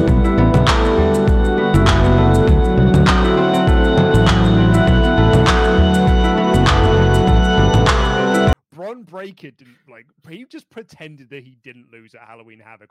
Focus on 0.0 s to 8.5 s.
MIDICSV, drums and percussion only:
0, 0, Header, 1, 3, 480
1, 0, Start_track
1, 0, Tempo, 600000
1, 61, Time_signature, 4, 2, 24, 8
1, 6823, End_track
2, 0, Start_track
2, 0, Title_t, "Udu"
2, 781, Note_on_c, 9, 64, 89
2, 861, Note_off_c, 9, 64, 0
2, 4623, Note_on_c, 9, 64, 81
2, 4703, Note_off_c, 9, 64, 0
2, 6823, End_track
3, 0, Start_track
3, 0, Title_t, "Drums"
3, 61, Note_on_c, 9, 36, 106
3, 67, Note_on_c, 9, 82, 55
3, 141, Note_off_c, 9, 36, 0
3, 147, Note_off_c, 9, 82, 0
3, 198, Note_on_c, 9, 82, 33
3, 278, Note_off_c, 9, 82, 0
3, 432, Note_on_c, 9, 64, 76
3, 438, Note_on_c, 9, 82, 69
3, 512, Note_off_c, 9, 64, 0
3, 518, Note_off_c, 9, 82, 0
3, 541, Note_on_c, 9, 36, 102
3, 542, Note_on_c, 9, 39, 100
3, 548, Note_on_c, 9, 82, 56
3, 621, Note_off_c, 9, 36, 0
3, 622, Note_off_c, 9, 39, 0
3, 628, Note_off_c, 9, 82, 0
3, 678, Note_on_c, 9, 82, 32
3, 758, Note_off_c, 9, 82, 0
3, 917, Note_on_c, 9, 82, 65
3, 997, Note_off_c, 9, 82, 0
3, 1021, Note_on_c, 9, 36, 105
3, 1026, Note_on_c, 9, 82, 51
3, 1101, Note_off_c, 9, 36, 0
3, 1106, Note_off_c, 9, 82, 0
3, 1157, Note_on_c, 9, 82, 32
3, 1237, Note_off_c, 9, 82, 0
3, 1397, Note_on_c, 9, 82, 69
3, 1477, Note_off_c, 9, 82, 0
3, 1500, Note_on_c, 9, 39, 103
3, 1501, Note_on_c, 9, 36, 98
3, 1505, Note_on_c, 9, 82, 53
3, 1580, Note_off_c, 9, 39, 0
3, 1581, Note_off_c, 9, 36, 0
3, 1585, Note_off_c, 9, 82, 0
3, 1636, Note_on_c, 9, 82, 32
3, 1716, Note_off_c, 9, 82, 0
3, 1876, Note_on_c, 9, 82, 63
3, 1956, Note_off_c, 9, 82, 0
3, 1981, Note_on_c, 9, 36, 101
3, 1985, Note_on_c, 9, 82, 54
3, 2061, Note_off_c, 9, 36, 0
3, 2065, Note_off_c, 9, 82, 0
3, 2117, Note_on_c, 9, 82, 31
3, 2197, Note_off_c, 9, 82, 0
3, 2351, Note_on_c, 9, 64, 75
3, 2357, Note_on_c, 9, 82, 67
3, 2431, Note_off_c, 9, 64, 0
3, 2437, Note_off_c, 9, 82, 0
3, 2459, Note_on_c, 9, 39, 95
3, 2461, Note_on_c, 9, 36, 100
3, 2464, Note_on_c, 9, 82, 55
3, 2539, Note_off_c, 9, 39, 0
3, 2541, Note_off_c, 9, 36, 0
3, 2544, Note_off_c, 9, 82, 0
3, 2596, Note_on_c, 9, 82, 32
3, 2676, Note_off_c, 9, 82, 0
3, 2835, Note_on_c, 9, 82, 66
3, 2915, Note_off_c, 9, 82, 0
3, 2940, Note_on_c, 9, 36, 109
3, 2947, Note_on_c, 9, 82, 55
3, 3020, Note_off_c, 9, 36, 0
3, 3027, Note_off_c, 9, 82, 0
3, 3076, Note_on_c, 9, 82, 33
3, 3156, Note_off_c, 9, 82, 0
3, 3180, Note_on_c, 9, 64, 66
3, 3260, Note_off_c, 9, 64, 0
3, 3317, Note_on_c, 9, 82, 69
3, 3397, Note_off_c, 9, 82, 0
3, 3419, Note_on_c, 9, 36, 98
3, 3421, Note_on_c, 9, 39, 97
3, 3426, Note_on_c, 9, 82, 56
3, 3499, Note_off_c, 9, 36, 0
3, 3501, Note_off_c, 9, 39, 0
3, 3506, Note_off_c, 9, 82, 0
3, 3557, Note_on_c, 9, 82, 33
3, 3637, Note_off_c, 9, 82, 0
3, 3794, Note_on_c, 9, 82, 66
3, 3874, Note_off_c, 9, 82, 0
3, 3900, Note_on_c, 9, 36, 104
3, 3903, Note_on_c, 9, 82, 52
3, 3980, Note_off_c, 9, 36, 0
3, 3983, Note_off_c, 9, 82, 0
3, 4033, Note_on_c, 9, 82, 33
3, 4113, Note_off_c, 9, 82, 0
3, 4267, Note_on_c, 9, 64, 70
3, 4272, Note_on_c, 9, 82, 70
3, 4347, Note_off_c, 9, 64, 0
3, 4352, Note_off_c, 9, 82, 0
3, 4379, Note_on_c, 9, 36, 107
3, 4379, Note_on_c, 9, 39, 97
3, 4384, Note_on_c, 9, 82, 54
3, 4459, Note_off_c, 9, 36, 0
3, 4459, Note_off_c, 9, 39, 0
3, 4464, Note_off_c, 9, 82, 0
3, 4514, Note_on_c, 9, 82, 33
3, 4594, Note_off_c, 9, 82, 0
3, 4754, Note_on_c, 9, 82, 68
3, 4834, Note_off_c, 9, 82, 0
3, 4859, Note_on_c, 9, 36, 101
3, 4863, Note_on_c, 9, 82, 53
3, 4939, Note_off_c, 9, 36, 0
3, 4943, Note_off_c, 9, 82, 0
3, 4995, Note_on_c, 9, 82, 34
3, 5075, Note_off_c, 9, 82, 0
3, 5235, Note_on_c, 9, 82, 67
3, 5315, Note_off_c, 9, 82, 0
3, 5339, Note_on_c, 9, 36, 102
3, 5339, Note_on_c, 9, 39, 92
3, 5344, Note_on_c, 9, 82, 55
3, 5419, Note_off_c, 9, 36, 0
3, 5419, Note_off_c, 9, 39, 0
3, 5424, Note_off_c, 9, 82, 0
3, 5469, Note_on_c, 9, 64, 58
3, 5475, Note_on_c, 9, 82, 33
3, 5549, Note_off_c, 9, 64, 0
3, 5555, Note_off_c, 9, 82, 0
3, 5715, Note_on_c, 9, 82, 65
3, 5795, Note_off_c, 9, 82, 0
3, 5820, Note_on_c, 9, 36, 98
3, 5822, Note_on_c, 9, 82, 50
3, 5900, Note_off_c, 9, 36, 0
3, 5902, Note_off_c, 9, 82, 0
3, 5955, Note_on_c, 9, 82, 34
3, 6035, Note_off_c, 9, 82, 0
3, 6190, Note_on_c, 9, 64, 74
3, 6196, Note_on_c, 9, 82, 69
3, 6270, Note_off_c, 9, 64, 0
3, 6276, Note_off_c, 9, 82, 0
3, 6299, Note_on_c, 9, 36, 98
3, 6300, Note_on_c, 9, 39, 91
3, 6305, Note_on_c, 9, 82, 53
3, 6379, Note_off_c, 9, 36, 0
3, 6380, Note_off_c, 9, 39, 0
3, 6385, Note_off_c, 9, 82, 0
3, 6437, Note_on_c, 9, 82, 33
3, 6517, Note_off_c, 9, 82, 0
3, 6677, Note_on_c, 9, 82, 69
3, 6757, Note_off_c, 9, 82, 0
3, 6779, Note_on_c, 9, 36, 100
3, 6785, Note_on_c, 9, 82, 51
3, 6823, Note_off_c, 9, 36, 0
3, 6823, Note_off_c, 9, 82, 0
3, 6823, End_track
0, 0, End_of_file